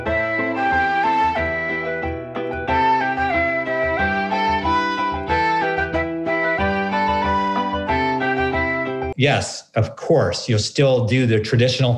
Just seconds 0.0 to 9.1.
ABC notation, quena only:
X:1
M:2/4
L:1/16
Q:1/4=92
K:Clyd
V:1 name="Quena"
e3 g3 a2 | e4 z4 | a2 g g e2 e2 | g2 a2 b3 z |
a2 g g e2 e2 | g2 a2 b3 z | a2 g g e2 z2 |]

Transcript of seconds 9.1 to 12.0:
Yes, of course, you'll still do the traditional